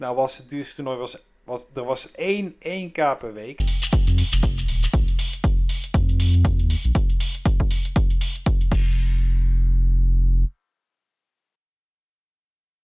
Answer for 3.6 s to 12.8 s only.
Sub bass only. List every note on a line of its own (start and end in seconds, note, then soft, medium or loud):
4.07 4.23 F2 medium
4.32 4.63 F1 loud
4.68 4.86 D#1 medium
4.94 5.03 A#1 loud
5.94 6.61 F2 loud
6.59 6.75 D#2 loud
6.84 6.92 A#1 medium
8.72 10.44 F1 medium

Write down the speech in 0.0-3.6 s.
Nou, was het duurste toernooi. Was, was, er was één 1K per week.